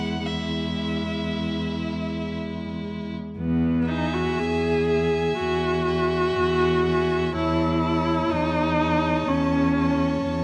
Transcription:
0.00 3.18 E2 soft
0.00 0.24 G#3 soft
0.00 0.23 E4 soft
0.00 0.27 F#5 medium
0.25 3.13 G#3 soft
0.25 3.13 E4 soft
0.25 2.35 E5 soft
3.38 4.27 E2 soft
3.38 3.89 B3 soft
3.88 4.15 D#4 medium
3.88 4.87 E5 soft
3.88 4.88 G#5 soft
4.14 4.40 F#4 medium
4.39 5.28 E2 soft
4.39 5.39 G#4 medium
4.90 5.86 E5 soft
4.90 5.86 G#5 soft
5.39 6.25 E2 soft
5.39 7.31 F#4 medium
5.87 6.83 E5 soft
5.87 6.84 G#5 soft
6.37 7.23 E2 soft
6.85 7.34 E5 soft
6.85 7.34 G#5 soft
7.35 8.20 E2 medium
7.35 8.32 E4 medium
7.35 7.82 C#5 soft
7.35 7.82 A5 soft
7.83 8.77 C#5 soft
7.83 8.77 A5 soft
8.31 9.16 E2 soft
8.31 9.29 D#4 medium
8.80 9.74 C#5 soft
8.80 9.74 A5 soft
9.27 10.12 E2 soft
9.27 10.44 C#4 medium
9.76 10.44 C#5 soft
9.76 10.44 A5 soft
10.24 10.44 E2 soft

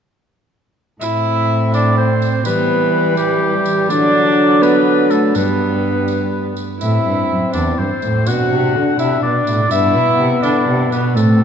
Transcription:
1.01 2.47 A2 medium
1.01 2.42 C4 medium
1.01 1.69 E4 loud
1.01 1.69 E5 loud
1.01 tambourine medium
1.73 1.99 D4 medium
1.73 1.97 D5 loud
1.73 tambourine soft
1.98 2.45 C4 medium
1.98 2.45 C5 medium
2.22 tambourine medium
2.45 3.90 E3 medium
2.45 3.16 G3 medium
2.45 3.16 B3 loud
2.45 3.16 B4 loud
2.45 tambourine medium
3.17 3.91 G3 medium
3.17 3.89 G3 medium
3.17 3.89 G4 loud
3.17 tambourine medium
3.66 tambourine soft
3.89 5.37 D3 loud
3.89 5.33 F#3 medium
3.89 4.63 D4 loud
3.89 4.64 D5 loud
3.89 tambourine medium
4.61 5.09 B3 medium
4.61 5.12 B4 loud
4.61 tambourine medium
5.10 5.34 A3 medium
5.10 5.37 A4 medium
5.10 tambourine medium
5.35 6.61 G2 medium
5.35 6.54 G3 medium
5.35 6.54 B3 medium
5.35 6.57 B4 medium
5.35 tambourine medium
6.08 tambourine soft
6.57 tambourine medium
6.79 7.04 A2 medium
6.79 8.22 C4 medium
6.79 7.49 E4 loud
6.79 7.49 E5 loud
6.79 tambourine medium
7.05 7.29 G2 medium
7.30 7.38 F#2 medium
7.53 7.78 E2 medium
7.53 7.76 D4 medium
7.53 7.80 D5 medium
7.53 tambourine medium
7.77 7.87 G2 medium
7.77 8.25 C4 medium
7.77 8.29 C5 medium
8.02 8.29 A2 medium
8.02 tambourine soft
8.26 8.51 B2 medium
8.26 9.68 D4 medium
8.26 8.97 F#4 loud
8.26 8.99 F#5 loud
8.26 tambourine medium
8.52 8.77 C3 medium
8.76 8.99 D3 medium
8.98 9.23 C3 medium
8.98 9.21 E4 medium
8.98 9.22 E5 loud
8.98 tambourine medium
9.22 9.47 B2 medium
9.22 9.69 D4 medium
9.22 9.70 D5 loud
9.47 9.70 A2 medium
9.47 tambourine medium
9.71 9.97 G2 medium
9.71 11.13 B3 medium
9.71 10.42 E4 loud
9.71 10.44 E5 loud
9.71 tambourine medium
9.95 10.18 B2 medium
10.19 10.43 C3 medium
10.43 10.67 D3 medium
10.43 10.91 D4 medium
10.43 10.91 D5 loud
10.43 tambourine medium
10.68 10.91 C3 medium
10.92 11.17 B2 medium
10.92 11.15 B3 medium
10.92 11.15 B4 medium
10.92 tambourine soft
11.16 11.43 A2 medium
11.16 11.45 A3 medium
11.16 11.45 C4 medium
11.16 11.45 A4 medium
11.16 tambourine medium
11.41 11.45 C3 medium

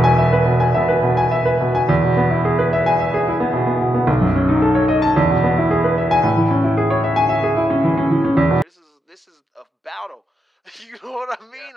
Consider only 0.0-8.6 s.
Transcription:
0.00 0.70 E1 medium
0.00 0.71 E2 medium
0.00 0.12 B2 medium
0.00 0.33 B4 medium
0.00 0.18 E5 medium
0.00 0.26 G#5 medium
0.18 0.40 E5 medium
0.33 0.55 B4 medium
0.46 0.68 B2 medium
0.60 0.83 G#5 medium
0.74 0.97 B2 medium
0.74 0.97 E5 medium
0.89 1.12 B4 medium
1.03 1.26 B2 medium
1.17 1.40 G#5 medium
1.31 1.55 E5 medium
1.46 1.69 B4 medium
1.60 1.84 B2 medium
1.75 1.89 G#5 medium
1.89 4.04 E2 medium
2.03 2.25 B2 medium
2.17 2.39 B3 medium
2.31 2.53 E4 medium
2.45 2.67 G#4 medium
2.59 2.81 B4 medium
2.73 2.94 E5 medium
2.86 3.08 G#5 medium
3.00 3.21 E5 medium
3.14 3.35 G#4 medium
3.28 3.49 E4 medium
3.40 3.62 B3 medium
3.53 3.75 B2 medium
3.67 3.89 B3 medium
3.81 4.03 B2 soft
3.94 4.08 B3 medium
4.07 5.13 B1 medium
4.21 4.43 F#2 medium
4.36 4.57 C#4 medium
4.49 4.70 D#4 medium
4.62 4.84 A4 medium
4.75 4.97 C#5 medium
4.88 5.11 D#5 medium
5.02 5.16 A5 medium
5.16 6.21 E2 medium
5.30 5.52 B2 soft
5.44 5.65 B3 medium
5.58 5.79 E4 medium
5.71 5.92 G#4 medium
5.84 6.05 B4 medium
5.98 6.19 E5 medium
6.11 6.24 G#5 medium
6.23 8.32 A2 medium
6.37 6.58 E3 medium
6.51 6.72 C#4 medium
6.64 6.85 E4 medium
6.77 6.98 G#4 medium
6.90 7.11 C#5 medium
7.04 7.25 E5 medium
7.16 7.38 G#5 medium
7.29 7.51 E5 medium
7.43 7.65 G#4 medium
7.57 7.78 E4 medium
7.70 7.91 C#4 medium
7.84 8.05 E3 medium
7.97 8.18 C#4 medium
8.10 8.31 E3 medium
8.24 8.37 C#4 medium
8.37 8.62 E2 medium
8.51 8.62 B2 medium

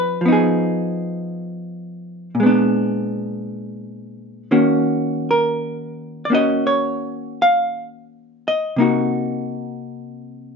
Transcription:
0.00 0.22 C#3 soft
0.00 0.20 F3 soft
0.00 0.24 C4 soft
0.00 0.25 D#4 soft
0.00 0.32 B4 medium
0.21 2.35 F3 soft
0.26 2.37 B3 soft
0.26 2.39 D#4 soft
0.32 2.41 G#4 soft
2.35 4.49 A#2 soft
2.40 4.51 G#3 soft
2.40 4.51 B3 soft
2.46 4.52 D4 soft
4.51 8.77 D#3 soft
4.51 6.29 A#3 soft
4.51 6.30 C#4 soft
4.51 6.32 F#4 soft
5.31 6.25 A#4 medium
6.25 6.32 D5 medium
6.30 8.76 A#3 soft
6.30 8.77 C#4 soft
6.30 8.78 F#4 soft
6.35 6.66 D#5 medium
6.67 7.40 C#5 medium
7.42 8.47 F5 medium
8.48 10.55 D#5 medium
8.76 10.55 C3 soft
8.76 10.55 A#3 soft
8.76 10.55 D#4 soft
8.81 10.55 F#4 soft

